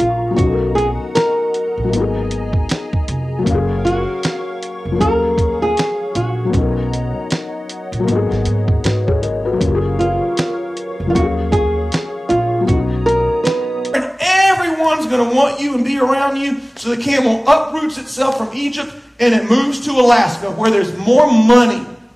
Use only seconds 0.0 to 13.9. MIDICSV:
0, 0, Header, 1, 6, 480
1, 0, Start_track
1, 0, Tempo, 769231
1, 235, Time_signature, 4, 2, 24, 8
1, 8695, End_track
2, 0, Start_track
2, 0, Title_t, "Analog synth pad"
2, 0, Program_c, 0, 89
2, 0, Note_on_c, 0, 68, 72
2, 0, Note_on_c, 0, 77, 65
2, 0, Note_on_c, 0, 82, 67
2, 0, Note_on_c, 0, 85, 83
2, 216, Note_off_c, 0, 85, 0
2, 223, Note_off_c, 0, 77, 0
2, 224, Note_off_c, 0, 68, 0
2, 230, Note_on_c, 0, 75, 74
2, 231, Note_on_c, 0, 66, 74
2, 233, Note_on_c, 0, 78, 84
2, 1183, Note_off_c, 0, 66, 0
2, 1184, Note_off_c, 0, 78, 0
2, 1196, Note_on_c, 0, 80, 83
2, 1199, Note_on_c, 0, 68, 79
2, 2128, Note_off_c, 0, 82, 0
2, 2133, Note_off_c, 0, 75, 0
2, 2146, Note_off_c, 0, 80, 0
2, 2147, Note_off_c, 0, 68, 0
2, 2158, Note_on_c, 0, 77, 73
2, 2158, Note_on_c, 0, 85, 80
2, 2159, Note_on_c, 0, 73, 69
2, 2162, Note_on_c, 0, 70, 77
2, 3107, Note_off_c, 0, 77, 0
2, 3109, Note_off_c, 0, 70, 0
2, 3122, Note_on_c, 0, 68, 73
2, 3126, Note_on_c, 0, 77, 69
2, 4057, Note_off_c, 0, 85, 0
2, 4069, Note_off_c, 0, 68, 0
2, 4071, Note_off_c, 0, 77, 0
2, 4080, Note_on_c, 0, 78, 82
2, 4081, Note_on_c, 0, 75, 72
2, 4081, Note_on_c, 0, 82, 78
2, 5028, Note_off_c, 0, 82, 0
2, 5038, Note_on_c, 0, 68, 73
2, 5978, Note_off_c, 0, 78, 0
2, 5979, Note_off_c, 0, 75, 0
2, 5987, Note_off_c, 0, 68, 0
2, 5991, Note_on_c, 0, 70, 74
2, 5991, Note_on_c, 0, 77, 69
2, 5992, Note_on_c, 0, 85, 84
2, 6943, Note_off_c, 0, 70, 0
2, 6948, Note_on_c, 0, 68, 77
2, 7894, Note_off_c, 0, 77, 0
2, 7894, Note_off_c, 0, 85, 0
2, 7902, Note_off_c, 0, 68, 0
2, 7909, Note_on_c, 0, 59, 77
2, 7909, Note_on_c, 0, 87, 88
2, 7910, Note_on_c, 0, 82, 69
2, 8695, Note_off_c, 0, 59, 0
2, 8695, Note_off_c, 0, 73, 0
2, 8695, Note_off_c, 0, 82, 0
2, 8695, Note_off_c, 0, 87, 0
2, 8695, End_track
3, 0, Start_track
3, 0, Title_t, "Nylon-string guitar"
3, 0, Program_c, 1, 24
3, 0, Note_on_c, 1, 65, 75
3, 215, Note_off_c, 1, 65, 0
3, 227, Note_on_c, 1, 66, 89
3, 467, Note_off_c, 1, 66, 0
3, 469, Note_on_c, 1, 68, 99
3, 535, Note_off_c, 1, 68, 0
3, 718, Note_on_c, 1, 70, 93
3, 1652, Note_off_c, 1, 70, 0
3, 2401, Note_on_c, 1, 66, 94
3, 3121, Note_off_c, 1, 66, 0
3, 3123, Note_on_c, 1, 70, 112
3, 3506, Note_off_c, 1, 70, 0
3, 3509, Note_on_c, 1, 68, 100
3, 3840, Note_off_c, 1, 68, 0
3, 3843, Note_on_c, 1, 66, 78
3, 4774, Note_off_c, 1, 66, 0
3, 6234, Note_on_c, 1, 65, 89
3, 6919, Note_off_c, 1, 65, 0
3, 6926, Note_on_c, 1, 65, 61
3, 6955, Note_off_c, 1, 65, 0
3, 6958, Note_on_c, 1, 66, 94
3, 7022, Note_off_c, 1, 66, 0
3, 7189, Note_on_c, 1, 68, 94
3, 7665, Note_off_c, 1, 68, 0
3, 7668, Note_on_c, 1, 65, 86
3, 7905, Note_off_c, 1, 65, 0
3, 7907, Note_on_c, 1, 66, 86
3, 7973, Note_off_c, 1, 66, 0
3, 8149, Note_on_c, 1, 70, 103
3, 8381, Note_off_c, 1, 70, 0
3, 8384, Note_on_c, 1, 71, 92
3, 8695, Note_off_c, 1, 71, 0
3, 8695, End_track
4, 0, Start_track
4, 0, Title_t, "Felt piano"
4, 0, Program_c, 2, 0
4, 0, Control_c, 2, 64, 127
4, 0, Note_on_c, 2, 54, 64
4, 0, Note_on_c, 2, 58, 56
4, 0, Note_on_c, 2, 61, 54
4, 0, Note_on_c, 2, 68, 64
4, 0, Note_on_c, 2, 77, 59
4, 181, Note_off_c, 2, 54, 0
4, 191, Note_on_c, 2, 54, 60
4, 206, Note_off_c, 2, 58, 0
4, 214, Note_on_c, 2, 59, 57
4, 218, Note_off_c, 2, 61, 0
4, 231, Note_off_c, 2, 77, 0
4, 239, Note_on_c, 2, 61, 55
4, 241, Control_c, 2, 64, 0
4, 243, Note_off_c, 2, 68, 0
4, 265, Note_on_c, 2, 63, 58
4, 287, Note_on_c, 2, 69, 55
4, 310, Note_off_c, 2, 69, 0
4, 328, Note_on_c, 2, 70, 71
4, 337, Control_c, 2, 64, 127
4, 1141, Note_off_c, 2, 54, 0
4, 1150, Note_on_c, 2, 54, 61
4, 1165, Note_off_c, 2, 59, 0
4, 1176, Note_on_c, 2, 58, 59
4, 1178, Note_off_c, 2, 61, 0
4, 1191, Note_off_c, 2, 63, 0
4, 1199, Note_on_c, 2, 59, 58
4, 1203, Control_c, 2, 64, 0
4, 1223, Note_off_c, 2, 70, 0
4, 1227, Note_on_c, 2, 63, 58
4, 1250, Note_on_c, 2, 68, 68
4, 1315, Control_c, 2, 64, 127
4, 2103, Note_off_c, 2, 54, 0
4, 2112, Note_on_c, 2, 54, 73
4, 2126, Note_off_c, 2, 58, 0
4, 2138, Note_off_c, 2, 59, 0
4, 2138, Note_on_c, 2, 58, 68
4, 2152, Note_off_c, 2, 63, 0
4, 2160, Note_on_c, 2, 61, 68
4, 2162, Control_c, 2, 64, 0
4, 2164, Note_off_c, 2, 68, 0
4, 2184, Note_on_c, 2, 77, 65
4, 2211, Note_on_c, 2, 68, 88
4, 2280, Control_c, 2, 64, 127
4, 3068, Note_on_c, 2, 53, 51
4, 3074, Note_off_c, 2, 54, 0
4, 3082, Note_off_c, 2, 58, 0
4, 3092, Note_on_c, 2, 58, 58
4, 3098, Note_off_c, 2, 61, 0
4, 3109, Note_on_c, 2, 54, 64
4, 3110, Note_off_c, 2, 77, 0
4, 3117, Note_on_c, 2, 61, 60
4, 3124, Note_off_c, 2, 68, 0
4, 3124, Control_c, 2, 64, 0
4, 3140, Note_off_c, 2, 53, 0
4, 3142, Note_on_c, 2, 77, 55
4, 3166, Note_on_c, 2, 68, 73
4, 3242, Control_c, 2, 64, 127
4, 4017, Note_off_c, 2, 54, 0
4, 4026, Note_on_c, 2, 54, 61
4, 4044, Note_off_c, 2, 58, 0
4, 4053, Note_on_c, 2, 59, 59
4, 4057, Note_off_c, 2, 61, 0
4, 4070, Note_off_c, 2, 77, 0
4, 4075, Note_on_c, 2, 61, 56
4, 4082, Note_off_c, 2, 68, 0
4, 4083, Control_c, 2, 64, 0
4, 4101, Note_on_c, 2, 63, 61
4, 4125, Note_on_c, 2, 70, 69
4, 4207, Control_c, 2, 64, 127
4, 4981, Note_off_c, 2, 54, 0
4, 4990, Note_on_c, 2, 54, 78
4, 5004, Note_off_c, 2, 59, 0
4, 5013, Note_on_c, 2, 58, 67
4, 5016, Note_off_c, 2, 61, 0
4, 5029, Note_off_c, 2, 63, 0
4, 5040, Note_on_c, 2, 59, 69
4, 5041, Note_off_c, 2, 70, 0
4, 5044, Control_c, 2, 64, 0
4, 5064, Note_on_c, 2, 63, 65
4, 5086, Note_on_c, 2, 68, 80
4, 5157, Control_c, 2, 64, 127
4, 5518, Note_on_c, 2, 71, 62
4, 5519, Note_on_c, 2, 66, 50
4, 5531, Note_off_c, 2, 68, 0
4, 5654, Note_off_c, 2, 71, 0
4, 5655, Note_off_c, 2, 66, 0
4, 5660, Note_on_c, 2, 73, 63
4, 5665, Note_on_c, 2, 68, 58
4, 5750, Note_off_c, 2, 73, 0
4, 5753, Note_off_c, 2, 68, 0
4, 5753, Note_on_c, 2, 75, 61
4, 5757, Note_on_c, 2, 70, 55
4, 5892, Note_off_c, 2, 75, 0
4, 5893, Note_off_c, 2, 70, 0
4, 5897, Note_on_c, 2, 71, 66
4, 5901, Note_on_c, 2, 66, 49
4, 5935, Note_off_c, 2, 54, 0
4, 5945, Note_on_c, 2, 54, 72
4, 5959, Note_off_c, 2, 58, 0
4, 5968, Note_on_c, 2, 58, 69
4, 5978, Note_off_c, 2, 59, 0
4, 5991, Note_off_c, 2, 63, 0
4, 5992, Note_on_c, 2, 61, 63
4, 6002, Control_c, 2, 64, 0
4, 6017, Note_on_c, 2, 65, 67
4, 6041, Note_on_c, 2, 67, 64
4, 6067, Note_off_c, 2, 67, 0
4, 6082, Note_on_c, 2, 68, 87
4, 6106, Control_c, 2, 64, 127
4, 6126, Note_off_c, 2, 71, 0
4, 6128, Note_off_c, 2, 66, 0
4, 6907, Note_on_c, 2, 53, 50
4, 6910, Note_off_c, 2, 54, 0
4, 6922, Note_off_c, 2, 58, 0
4, 6931, Note_on_c, 2, 58, 53
4, 6934, Note_off_c, 2, 61, 0
4, 6947, Note_off_c, 2, 65, 0
4, 6947, Note_on_c, 2, 54, 63
4, 6956, Note_on_c, 2, 61, 58
4, 6963, Control_c, 2, 64, 0
4, 6980, Note_off_c, 2, 53, 0
4, 6980, Note_off_c, 2, 68, 0
4, 6981, Note_on_c, 2, 77, 59
4, 7005, Note_on_c, 2, 68, 67
4, 7083, Control_c, 2, 64, 127
4, 7857, Note_off_c, 2, 54, 0
4, 7866, Note_on_c, 2, 54, 61
4, 7883, Note_off_c, 2, 58, 0
4, 7890, Note_on_c, 2, 59, 55
4, 7896, Note_off_c, 2, 61, 0
4, 7909, Note_off_c, 2, 77, 0
4, 7915, Note_on_c, 2, 61, 57
4, 7921, Note_off_c, 2, 68, 0
4, 7924, Control_c, 2, 64, 0
4, 7939, Note_on_c, 2, 63, 57
4, 7966, Note_on_c, 2, 66, 69
4, 8021, Control_c, 2, 64, 127
4, 8695, Note_off_c, 2, 54, 0
4, 8695, Note_off_c, 2, 59, 0
4, 8695, Note_off_c, 2, 61, 0
4, 8695, Note_off_c, 2, 63, 0
4, 8695, Note_off_c, 2, 66, 0
4, 8695, End_track
5, 0, Start_track
5, 0, Title_t, "Upright bass"
5, 0, Program_c, 3, 32
5, 0, Note_on_c, 3, 34, 88
5, 218, Note_off_c, 3, 34, 0
5, 239, Note_on_c, 3, 35, 104
5, 597, Note_off_c, 3, 35, 0
5, 1108, Note_on_c, 3, 34, 83
5, 1199, Note_off_c, 3, 34, 0
5, 1199, Note_on_c, 3, 32, 114
5, 1652, Note_off_c, 3, 32, 0
5, 1924, Note_on_c, 3, 29, 85
5, 2140, Note_off_c, 3, 29, 0
5, 2162, Note_on_c, 3, 30, 97
5, 2518, Note_off_c, 3, 30, 0
5, 3029, Note_on_c, 3, 29, 79
5, 3112, Note_off_c, 3, 29, 0
5, 3128, Note_on_c, 3, 39, 101
5, 3577, Note_off_c, 3, 39, 0
5, 3840, Note_on_c, 3, 34, 91
5, 4058, Note_off_c, 3, 34, 0
5, 4079, Note_on_c, 3, 35, 110
5, 4437, Note_off_c, 3, 35, 0
5, 4943, Note_on_c, 3, 34, 92
5, 5029, Note_off_c, 3, 34, 0
5, 5039, Note_on_c, 3, 32, 101
5, 5170, Note_off_c, 3, 32, 0
5, 5185, Note_on_c, 3, 32, 83
5, 5270, Note_off_c, 3, 32, 0
5, 5281, Note_on_c, 3, 44, 99
5, 5499, Note_off_c, 3, 44, 0
5, 5519, Note_on_c, 3, 44, 85
5, 5758, Note_on_c, 3, 32, 90
5, 5767, Note_off_c, 3, 44, 0
5, 5977, Note_off_c, 3, 32, 0
5, 5998, Note_on_c, 3, 30, 94
5, 6356, Note_off_c, 3, 30, 0
5, 6863, Note_on_c, 3, 29, 82
5, 6949, Note_off_c, 3, 29, 0
5, 6963, Note_on_c, 3, 39, 108
5, 7414, Note_off_c, 3, 39, 0
5, 7681, Note_on_c, 3, 34, 92
5, 7899, Note_off_c, 3, 34, 0
5, 7915, Note_on_c, 3, 35, 100
5, 8275, Note_off_c, 3, 35, 0
5, 8695, End_track
6, 0, Start_track
6, 0, Title_t, "Drums"
6, 0, Note_on_c, 9, 42, 64
6, 62, Note_off_c, 9, 42, 0
6, 237, Note_on_c, 9, 36, 93
6, 241, Note_on_c, 9, 42, 78
6, 299, Note_off_c, 9, 36, 0
6, 303, Note_off_c, 9, 42, 0
6, 487, Note_on_c, 9, 42, 54
6, 550, Note_off_c, 9, 42, 0
6, 721, Note_on_c, 9, 42, 74
6, 730, Note_on_c, 9, 38, 108
6, 783, Note_off_c, 9, 42, 0
6, 793, Note_off_c, 9, 38, 0
6, 963, Note_on_c, 9, 42, 59
6, 1025, Note_off_c, 9, 42, 0
6, 1207, Note_on_c, 9, 42, 73
6, 1269, Note_off_c, 9, 42, 0
6, 1442, Note_on_c, 9, 42, 61
6, 1504, Note_off_c, 9, 42, 0
6, 1580, Note_on_c, 9, 36, 90
6, 1642, Note_off_c, 9, 36, 0
6, 1680, Note_on_c, 9, 42, 72
6, 1693, Note_on_c, 9, 38, 110
6, 1743, Note_off_c, 9, 42, 0
6, 1756, Note_off_c, 9, 38, 0
6, 1829, Note_on_c, 9, 36, 87
6, 1891, Note_off_c, 9, 36, 0
6, 1922, Note_on_c, 9, 42, 69
6, 1985, Note_off_c, 9, 42, 0
6, 2159, Note_on_c, 9, 36, 90
6, 2165, Note_on_c, 9, 42, 73
6, 2222, Note_off_c, 9, 36, 0
6, 2228, Note_off_c, 9, 42, 0
6, 2413, Note_on_c, 9, 42, 56
6, 2475, Note_off_c, 9, 42, 0
6, 2642, Note_on_c, 9, 42, 79
6, 2651, Note_on_c, 9, 38, 114
6, 2704, Note_off_c, 9, 42, 0
6, 2714, Note_off_c, 9, 38, 0
6, 2886, Note_on_c, 9, 42, 63
6, 2949, Note_off_c, 9, 42, 0
6, 3126, Note_on_c, 9, 36, 86
6, 3129, Note_on_c, 9, 42, 72
6, 3188, Note_off_c, 9, 36, 0
6, 3191, Note_off_c, 9, 42, 0
6, 3355, Note_on_c, 9, 36, 96
6, 3361, Note_on_c, 9, 42, 63
6, 3418, Note_off_c, 9, 36, 0
6, 3424, Note_off_c, 9, 42, 0
6, 3602, Note_on_c, 9, 42, 69
6, 3615, Note_on_c, 9, 38, 106
6, 3665, Note_off_c, 9, 42, 0
6, 3677, Note_off_c, 9, 38, 0
6, 3839, Note_on_c, 9, 42, 68
6, 3902, Note_off_c, 9, 42, 0
6, 4077, Note_on_c, 9, 36, 96
6, 4082, Note_on_c, 9, 42, 74
6, 4139, Note_off_c, 9, 36, 0
6, 4144, Note_off_c, 9, 42, 0
6, 4327, Note_on_c, 9, 42, 55
6, 4390, Note_off_c, 9, 42, 0
6, 4558, Note_on_c, 9, 42, 77
6, 4568, Note_on_c, 9, 38, 117
6, 4621, Note_off_c, 9, 42, 0
6, 4631, Note_off_c, 9, 38, 0
6, 4802, Note_on_c, 9, 42, 63
6, 4864, Note_off_c, 9, 42, 0
6, 4949, Note_on_c, 9, 42, 46
6, 5011, Note_off_c, 9, 42, 0
6, 5045, Note_on_c, 9, 42, 75
6, 5107, Note_off_c, 9, 42, 0
6, 5192, Note_on_c, 9, 38, 32
6, 5254, Note_off_c, 9, 38, 0
6, 5275, Note_on_c, 9, 42, 63
6, 5338, Note_off_c, 9, 42, 0
6, 5416, Note_on_c, 9, 36, 88
6, 5478, Note_off_c, 9, 36, 0
6, 5517, Note_on_c, 9, 42, 72
6, 5530, Note_on_c, 9, 38, 104
6, 5579, Note_off_c, 9, 42, 0
6, 5592, Note_off_c, 9, 38, 0
6, 5666, Note_on_c, 9, 36, 84
6, 5728, Note_off_c, 9, 36, 0
6, 5759, Note_on_c, 9, 42, 66
6, 5822, Note_off_c, 9, 42, 0
6, 5995, Note_on_c, 9, 36, 88
6, 5999, Note_on_c, 9, 42, 77
6, 6057, Note_off_c, 9, 36, 0
6, 6061, Note_off_c, 9, 42, 0
6, 6244, Note_on_c, 9, 42, 54
6, 6306, Note_off_c, 9, 42, 0
6, 6473, Note_on_c, 9, 42, 74
6, 6483, Note_on_c, 9, 38, 109
6, 6535, Note_off_c, 9, 42, 0
6, 6545, Note_off_c, 9, 38, 0
6, 6719, Note_on_c, 9, 42, 65
6, 6781, Note_off_c, 9, 42, 0
6, 6960, Note_on_c, 9, 36, 81
6, 6963, Note_on_c, 9, 42, 75
6, 7022, Note_off_c, 9, 36, 0
6, 7026, Note_off_c, 9, 42, 0
6, 7191, Note_on_c, 9, 36, 98
6, 7196, Note_on_c, 9, 42, 62
6, 7253, Note_off_c, 9, 36, 0
6, 7258, Note_off_c, 9, 42, 0
6, 7438, Note_on_c, 9, 42, 66
6, 7451, Note_on_c, 9, 38, 116
6, 7501, Note_off_c, 9, 42, 0
6, 7514, Note_off_c, 9, 38, 0
6, 7676, Note_on_c, 9, 42, 64
6, 7738, Note_off_c, 9, 42, 0
6, 7914, Note_on_c, 9, 36, 95
6, 7918, Note_on_c, 9, 42, 72
6, 7976, Note_off_c, 9, 36, 0
6, 7981, Note_off_c, 9, 42, 0
6, 8166, Note_on_c, 9, 42, 56
6, 8228, Note_off_c, 9, 42, 0
6, 8394, Note_on_c, 9, 42, 72
6, 8404, Note_on_c, 9, 38, 112
6, 8457, Note_off_c, 9, 42, 0
6, 8467, Note_off_c, 9, 38, 0
6, 8642, Note_on_c, 9, 42, 66
6, 8695, Note_off_c, 9, 42, 0
6, 8695, End_track
0, 0, End_of_file